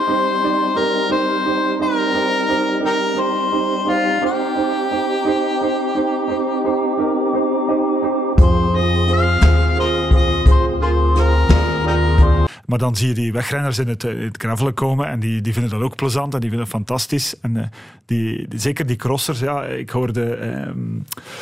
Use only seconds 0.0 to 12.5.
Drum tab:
HH |------------|------------|x-xx-xx-xx-x|
SD |------------|------------|---o----oo--|
BD |------------|------------|o----oo----o|